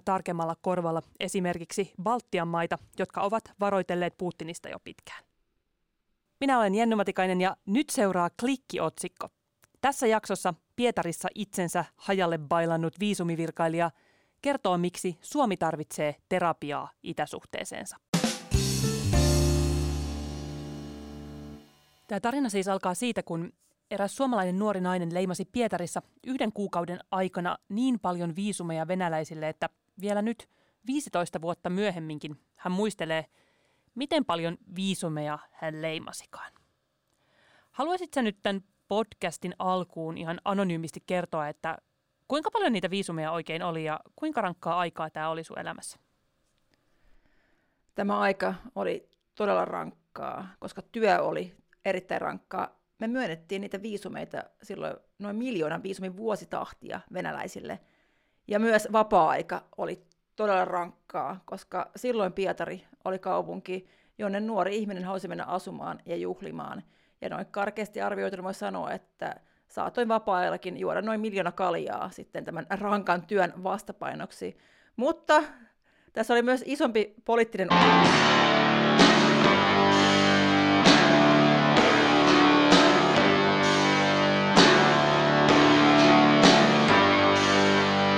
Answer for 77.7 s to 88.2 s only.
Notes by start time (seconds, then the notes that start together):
Already playing: F2 F3
77.81 floor tom
78.04 D1 D2 D3, kick, crash
78.98 snare, open hi-hat
79.44 G1 G2 G3, kick
79.91 open hi-hat
80.83 D1 D2 D3, snare, open hi-hat
81.77 D1 D2 D3, kick, open hi-hat
82.26 snare
82.71 snare, open hi-hat
83.16 G1 G2 G3, kick
83.63 open hi-hat
84.55 D1 D2 D3, snare, open hi-hat
85.48 D1 D2 D3, kick, open hi-hat
85.97 snare
86.42 snare, open hi-hat
86.88 G1 G2 G3, kick
87.35 open hi-hat